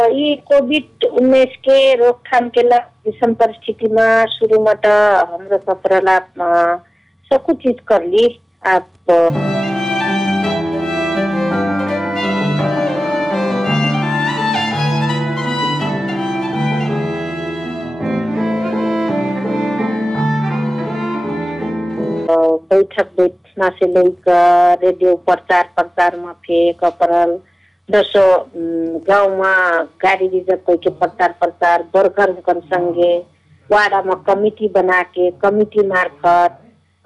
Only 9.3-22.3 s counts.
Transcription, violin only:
\new Staff \with { instrumentName = "Violin" } { \time 3/4 \key c \major \tempo 4 = 167 e''8. f''16 g''8. a''16 g''4 | e''8. d''16 e''4 d''8 c''8 | b'8. c''16 d''8. f''16 e''4 | d''8. c''16 d''4 c''8 b'8 |
\key a \minor f''8. g''16 a''8. b''16 a''8 f''8 | gis''8. a''16 b''8. c'''16 b''4 | e''8. f''16 g''8. a''16 g''8. f''16 | e''2~ e''8 r8 |
r4 c''2 | d''4 c''4 a'4~ | a'4 b'4 a'4 | a'4 g'8. a'16 b'8. r16 | }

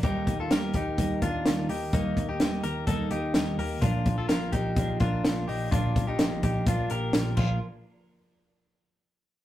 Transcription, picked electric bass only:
\new Staff \with { instrumentName = "Picked electric bass" } { \clef bass \time 4/4 \key bes \major \tempo 4 = 127 ees,8 ees,8 ees,8 ees,8 ees,8 ees,8 ees,8 ees,8 | ees,8 ees,8 ees,8 ees,8 ees,8 ees,8 ees,8 ees,8 | bes,,8 bes,,8 bes,,8 bes,,8 bes,,8 bes,,8 bes,,8 bes,,8 | bes,,8 bes,,8 bes,,8 bes,,8 bes,,8 bes,,8 bes,,8 bes,,8 |
r1 | }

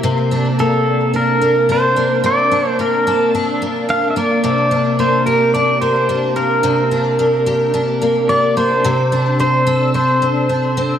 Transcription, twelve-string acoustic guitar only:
\new Staff \with { instrumentName = "Twelve-string acoustic guitar" } { \time 4/4 \key bes \lydian \tempo 4 = 109 c8 d'8 bes4 d'8 bes8 d'8 bes8 | c8 d'8 bes8 a'8 d'8 bes8 d'8 bes8 | c8 d'8 bes8 g'8 d'8 bes8 d'8 bes8 | c8 d'8 bes8 g'8 d'8 bes8 d'8 bes8 |
c8 d'8 c'8 a'8 d'8 c'8 d'8 c'8 | }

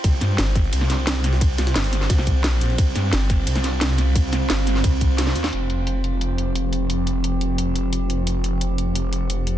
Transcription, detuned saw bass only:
\new Staff \with { instrumentName = "Detuned saw bass" } { \clef bass \time 4/4 \key c \phrygian \tempo 4 = 175 c,8 g,8 g,,4 c,2~ | c,8 c,8 g,,4 c,4. bes,,8 | c,8 g,8 g,,4 c,2~ | c,8 c,8 g,,4 c,4. ees,8 |
f,,1~ | f,,1~ | f,,1 | }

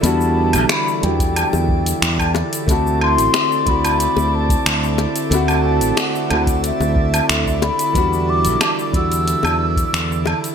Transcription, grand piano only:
\new Staff \with { instrumentName = "Grand piano" } { \time 4/4 \key e \minor \tempo 4 = 91 <g b d' fis'>4. <fis g b d'>2~ <fis g b d'>8 | <a c' e' fis'>4. <a c' e' fis'>2~ <a c' e' fis'>8 | <a c' e' fis'>4. <a c' e' fis'>2~ <a c' e' fis'>8 | <g b d' fis'>4. <g b d' fis'>2~ <g b d' fis'>8 | }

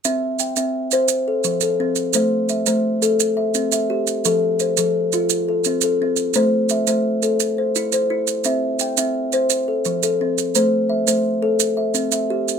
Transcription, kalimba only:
\new Staff \with { instrumentName = "Kalimba" } { \time 12/8 \key c \major \tempo 4. = 114 << { e''4 g''8 e''4. r8 a'4 a'4. | c''4 e''8 c''4. r8 e''4 e''4. | a'4 c''8 a'4. r8 a'4 a'4. | c''4 e''8 c''4. r8 c''4 c''4. |
e''4 g''8 e''4. r8 a'4 a'4. | c''4 e''8 c''4. r8 e''4 e''4. | } \\ { c'4 r8 c'4 c''8 r4 f4 c'4 | a4 r8 a4 a'8 r4 c'4 g'4 | f4 r8 f4 f'4 r8 c'4 c'4 | a4 r8 a4 a'4 r8 e'4 e'4 |
c'4 r8 c'4 c''8 r4 f4 c'4 | a4 r8 a4 a'8 r4 c'4 g'4 | } >> }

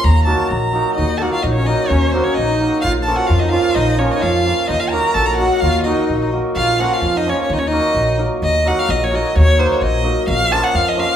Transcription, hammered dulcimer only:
\new Staff \with { instrumentName = "Hammered dulcimer" } { \time 2/4 \key ees \minor \tempo 4 = 129 r8 <ges bes ees' ges' bes'>8 r8 <ges bes ees' ges' bes'>8 | r8 <ges bes ees' ges' bes'>8 r8 <ges bes ees' ges' bes'>8 | r8 <ges bes ees' ges' bes'>8 r8 <ges bes ees' ges' bes'>8 | r8 <f bes des' f' bes'>8 r8 <f bes des' f' bes'>8 |
r8 <f bes des' f' bes'>8 r8 <f bes des' f' bes'>8 | r8 <ges bes ees' ges' bes'>8 r8 <ges bes ees' ges' bes'>8 | r8 <ges bes ees' ges' bes'>8 r8 <ges bes ees' ges' bes'>8 | r8 <f bes des' f' bes'>8 r8 <f bes des' f' bes'>8 |
r8 <ges bes ees' ges' bes'>8 r8 <ges bes ees' ges' bes'>8 | r8 <ges bes ees' ges' bes'>8 r8 <ges bes ees' ges' bes'>8 | r8 <ges bes ees' ges' bes'>8 r8 <ges bes ees' ges' bes'>8 | r8 <f bes des' f' bes'>8 r8 <f bes des' f' bes'>8 | }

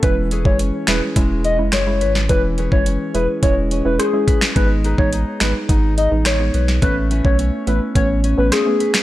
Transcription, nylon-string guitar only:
\new Staff \with { instrumentName = "Nylon-string guitar" } { \time 4/4 \key e \major \tempo 4 = 106 <e b'>8 <cis' gis' b'>8 cis'8 gis'8 gis8 cis'8 gis'8 b'8 | <e b'>8 <cis' gis' b'>8 cis'8 gis'8 gis8 cis'8 gis'8 b'8 | <gis b'>8 <dis' gis' b'>8 dis'8 gis'8 dis'8 dis'8 gis'8 b'8 | <a b'>8 <cis' e' b'>8 cis'8 e'8 cis'8 cis'8 e'8 b'8 | }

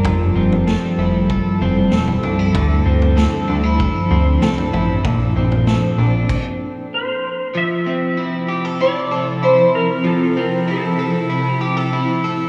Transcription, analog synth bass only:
\new Staff \with { instrumentName = "Analog synth bass" } { \clef bass \time 4/4 \key f \major \tempo 4 = 96 f,,8 f,,8. r16 f,,8. r16 f,,8 e,,8 c,8 | d,8 d,8. r16 d,8. r16 d,8 c,8 a,,8 | bes,,8 bes,,8. r16 bes,,8 r2 | r1 |
r1 | }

